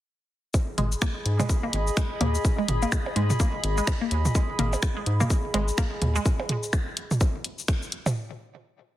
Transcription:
0.54 ambient pad G#4, kick, percussion blips, shaker
0.78 analog synth bass G#1, synth arpeggio sound G#3, closed hi-hat, mid tom
0.84 ambient pad D#5 B5
0.92 shaker
1.02 synth arpeggio sound A#3, finger snap, kick, shaker
1.25 analog synth bass G#2, closed hi-hat
1.40 synth arpeggio sound G#3, mid tom, percussion blips, shaker
1.49 kick, shaker
1.63 synth arpeggio sound A#3
1.73 analog synth bass G#1, closed hi-hat
1.87 shaker
1.97 synth arpeggio sound G#3, finger snap, kick, shaker
2.21 analog synth bass D#2, synth arpeggio sound A#3, closed hi-hat, mid tom, percussion blips
2.35 shaker
2.45 kick, shaker
2.59 synth arpeggio sound G#3
2.68 analog synth bass G#1, closed hi-hat, mid tom
2.82 synth arpeggio sound A#3, shaker
2.92 finger snap, kick, shaker
3.06 percussion blips
3.16 analog synth bass G#2, synth arpeggio sound G#3, closed hi-hat
3.30 mid tom, shaker
3.40 synth arpeggio sound A#3, kick, shaker
3.64 analog synth bass G#1, closed hi-hat
3.78 synth arpeggio sound G#3, shaker
3.87 finger snap, kick, percussion blips, shaker
4.01 synth arpeggio sound A#3
4.11 analog synth bass D#2, closed hi-hat
4.25 mid tom, shaker
4.35 synth arpeggio sound G#3, kick, shaker
4.59 analog synth bass G#1, synth arpeggio sound A#3, closed hi-hat, mid tom
4.73 percussion blips, shaker
4.83 finger snap, kick, shaker
4.97 synth arpeggio sound G#3
5.06 analog synth bass G#2, closed hi-hat
5.20 synth arpeggio sound A#3, mid tom, shaker
5.30 kick, shaker
5.54 analog synth bass G#1, synth arpeggio sound G#3, closed hi-hat, percussion blips
5.68 shaker
5.78 synth arpeggio sound A#3, finger snap, kick, shaker
6.02 analog synth bass D#2, closed hi-hat, mid tom
6.16 synth arpeggio sound G#3, shaker
6.25 kick, shaker
6.40 percussion blips
6.49 closed hi-hat, mid tom
6.63 shaker
6.73 finger snap, kick, shaker
6.97 closed hi-hat
7.11 mid tom, shaker
7.21 kick, percussion blips, shaker
7.44 closed hi-hat
7.59 shaker
7.68 finger snap, kick, shaker
7.82 shaker
7.92 closed hi-hat
8.06 mid tom, percussion blips, shaker

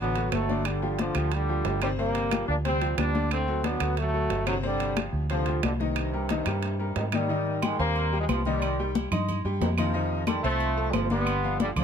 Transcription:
Already playing: fingered electric bass A1
0.00 grand piano D3 D4 D5, trombone section F#3 B3, high conga
0.16 grand piano F#3 F#4 A4, high conga, high timbale
0.32 fingered electric bass G1, trombone section F#3 A3, high conga, high timbale, low timbale, claves
0.49 grand piano D3 D4 D5, high conga
0.65 trombone section D3 G3, high conga, high timbale, claves
0.82 grand piano F3 F4 G4, high conga
0.99 grand piano D3 D4 D5, trombone section D3 F3, high conga, high timbale, low timbale
1.15 fingered electric bass D2, grand piano F3 F4 G4, high conga, high timbale, claves
1.32 trombone section D3 G3, high conga, high timbale
1.49 grand piano F3 F4 G4, high conga
1.65 fingered electric bass G1, high conga, high timbale, low timbale
1.82 grand piano C3 C4 C5, trombone section D#3 G3, high timbale, claves
1.98 grand piano C3 C4 C5, trombone section G3 A#3, high conga
2.15 high conga, high timbale
2.31 grand piano F3 F4 G4, high conga, high timbale, low timbale, claves
2.48 fingered electric bass D2, trombone section A#3 D4
2.65 grand piano C3 C4 C5, trombone section G3 C4, high conga, high timbale
2.81 grand piano F3 F4 G4, high conga, high timbale
2.97 fingered electric bass D2, trombone section G3 D4, high conga, high timbale, low timbale, claves
3.15 grand piano D3 D4 D5, high conga
3.31 trombone section A3 C4, high conga, high timbale, claves
3.48 grand piano F#3 F#4 A4, high conga
3.64 grand piano D3 D4 D5, trombone section F#3 B3, high conga, high timbale, low timbale
3.80 fingered electric bass D2, grand piano F#3 F#4 A4, high conga, high timbale, claves
3.97 trombone section F#3 A3, high conga, high timbale
4.14 grand piano F#3 F#4 A4, high conga
4.30 fingered electric bass G1, high conga, high timbale, low timbale
4.46 grand piano C3 C4 C5, trombone section D3 F#3, high timbale, claves
4.63 grand piano C3 C4 C5, trombone section D3 G3, high conga
4.80 high conga, high timbale
4.96 grand piano F3 F4 G4, high conga, high timbale, low timbale, claves
5.13 fingered electric bass D2
5.30 grand piano C3 C4 C5, trombone section D3 F3, high conga, high timbale
5.46 grand piano F3 F4 G4, high conga, high timbale
5.63 fingered electric bass C2, trombone section G2 D3, high conga, high timbale, low timbale, claves
5.80 trombone section G2 C3, grand piano D#3 D#4 D#5, high conga
5.96 high conga, high timbale, claves
6.13 grand piano G3 G4 A#4, high conga
6.29 grand piano D#3 D#4 D#5, high conga, high timbale, low timbale
6.46 fingered electric bass G2, grand piano G3 G4 A#4, high conga, high timbale, claves
6.63 high conga, high timbale
6.79 grand piano G3 G4 A#4, high conga
6.96 fingered electric bass G#2, trombone section C3 D#3, high conga, high timbale, low timbale
7.12 grand piano D#3 D#4 D#5, trombone section D#3 G3, high conga, high timbale, claves
7.29 grand piano D#3 D#4 D#5, high conga
7.46 high conga
7.62 trombone section D#3 G#3, grand piano G3 G4 G5, high conga, low timbale, low agogo, claves
7.79 fingered electric bass D#2, trombone section G3 A#3, grand piano C4 C5 G#5, high conga
7.95 high conga, low agogo
8.12 grand piano G3 G4 G5, high conga
8.19 trombone section F3 G#3
8.28 fingered electric bass C2, trombone section C3 F3, high conga, low timbale, low agogo, claves
8.45 trombone section D#3 G3, grand piano D#3 D#4 D#5, high conga
8.62 high conga, low agogo, claves
8.79 grand piano G3 G4 G5, high conga
8.95 high conga, low timbale, low agogo
9.11 fingered electric bass G2, grand piano D#4 D#5 D#6, high conga, low conga, low agogo, claves
9.29 high conga, low conga, low agogo
9.44 fingered electric bass G2, grand piano G3 G4 G5, high conga
9.60 fingered electric bass F2, trombone section C3 D#3, high conga, low timbale, low agogo
9.77 trombone section C3 F3, grand piano D#3 D#4 D#5, high conga, low agogo, claves
9.94 grand piano D#3 D#4 D#5, high conga
10.11 high conga
10.27 trombone section D#3 G3, grand piano A3 A4 A5, high conga, low timbale, low agogo, claves
10.43 fingered electric bass C2, trombone section F3 A3, grand piano C4 C5 C6, high conga
10.60 high conga, low agogo
10.77 grand piano A3 A4 A5, high conga
10.93 fingered electric bass G1, trombone section C3 F3, high conga, low timbale, low agogo, claves
11.10 grand piano D3 D4 D5, trombone section G3 B3, high conga
11.27 low agogo, claves
11.43 grand piano F3 F4 F5, high conga
11.60 trombone section D3 G3, high conga, low timbale, low agogo
11.76 fingered electric bass D2, trombone section D3 F3, grand piano D4 D5 D6, high conga, low conga, low agogo, claves

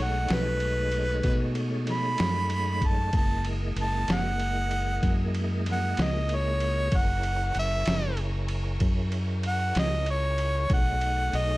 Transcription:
Already playing: tonewheel organ G#3 A3 D#4 C#5
0.00 fingered electric bass B1, harmonica F#5
0.28 fingered electric bass B1, snare, ride
0.33 harmonica B4
0.60 ride
0.92 ride
1.23 fingered electric bass B2, kick, ride
1.55 ride
1.87 snare, ride
1.92 harmonica B5
2.18 fingered electric bass F#2, snare, ride
2.50 ride
2.82 kick, ride
2.87 harmonica A5
3.13 fingered electric bass F#1, tonewheel organ G#3 A#3 E4 D#5, kick, ride
3.17 harmonica A5
3.45 ride
3.76 fingered electric bass F#1, ride
3.82 harmonica A5
4.08 fingered electric bass F#1, snare, ride
4.14 harmonica F#5
4.40 ride
4.71 ride
5.03 fingered electric bass F#2, kick, ride
5.35 ride
5.66 snare, ride
5.72 harmonica F#5
5.97 fingered electric bass C#2, snare, ride
6.02 harmonica D#5
6.29 ride
6.35 harmonica C#5
6.60 ride
6.91 fingered electric bass F#1, tonewheel organ E4 G#4 A#4 C#5, kick, ride
6.97 harmonica F#5
7.23 ride
7.55 fingered electric bass F#1, ride
7.59 harmonica E5
7.86 fingered electric bass F#1, snare, ride
8.17 ride
8.48 ride
8.80 fingered electric bass F#2, kick, ride
9.12 ride
9.43 ride
9.48 harmonica F#5
9.75 fingered electric bass C#2, harmonica D#5, snare, ride
10.06 ride
10.11 harmonica C#5
10.38 ride
10.69 fingered electric bass B1, tonewheel organ A3 D#4 G#4 C#5, kick, ride
10.74 harmonica F#5
11.01 ride
11.33 fingered electric bass B1, harmonica D#5, ride

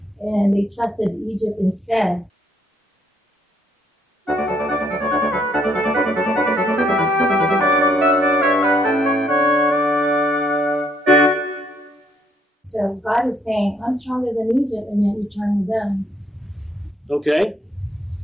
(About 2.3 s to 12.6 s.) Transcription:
4.27 bassoon D2, french horn D4, clarinet F#4, oboe F#5, flute F#5
4.38 bassoon D2, french horn A3, oboe D5
4.47 bassoon D2, french horn F#3, oboe A4, clarinet A4, flute A5
4.59 bassoon D2, french horn A3, oboe D5
4.68 bassoon D2, french horn D4, clarinet D5, oboe F#5, flute D6
4.80 bassoon D2, french horn A3, oboe D5
4.90 bassoon D2, french horn F#3, oboe A4
5.00 bassoon D2, french horn A3, clarinet C#5, oboe D5, flute C#6
5.11 bassoon D2, french horn D4, oboe F#5
5.21 bassoon D2, french horn A3, oboe D5
5.32 bassoon D2, french horn F#3, oboe A4, clarinet B4, flute B5
5.53 bassoon D2, french horn D4, clarinet A4, oboe F#5, flute A5
5.64 bassoon D2, french horn A3, oboe D5
5.73 bassoon D2, french horn F#3, clarinet A4, oboe A4, flute A5
5.84 bassoon D2, french horn A3, oboe D5
5.94 bassoon F#2, french horn D4, clarinet B4, oboe F#5, flute B5
6.05 bassoon F#2, french horn A3, oboe D5
6.16 bassoon F#2, french horn F#3, oboe A4, clarinet A4, flute A5
6.25 bassoon F#2, french horn A3, oboe D5
6.36 bassoon F#2, french horn D4, clarinet B4, oboe F#5, flute B5
6.46 bassoon F#2, french horn A3, oboe D5
6.57 bassoon F#2, french horn F#3, oboe A4, clarinet A4, flute A5
6.67 bassoon F#2, french horn A3, oboe D5
6.78 bassoon E2, french horn B3, clarinet G4, oboe G5, flute G5
6.88 bassoon E2, french horn G3, oboe E5
6.98 bassoon E2, french horn E3, oboe B4
7.19 bassoon E2, french horn B3, oboe G5
7.29 bassoon E2, french horn G3, oboe E5
7.39 bassoon E2, french horn E3, oboe B4
7.49 bassoon E2, french horn G3, oboe E5
7.59 bassoon F#2, french horn D4, clarinet D5, oboe F#5, flute D6
7.81 clarinet D5, flute D6
8.02 clarinet E5, flute E6
8.22 clarinet D5, flute D6
8.42 bassoon G2, french horn D4, clarinet C#5, oboe E5, flute C#6
8.63 clarinet B4, oboe F#5, flute B5
8.84 bassoon A2, french horn C#4, clarinet A4, oboe G5, flute A5
9.05 clarinet C#5, flute C#6
9.28 bassoon D3, french horn D4, clarinet C#5, oboe F#5, flute C#6
9.71 french horn D4, clarinet D5, oboe F#5, flute D6
11.06 bassoon D3, french horn D4, oboe F#4, flute F#4, clarinet D5

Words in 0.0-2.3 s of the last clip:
and they trusted Egypt instead.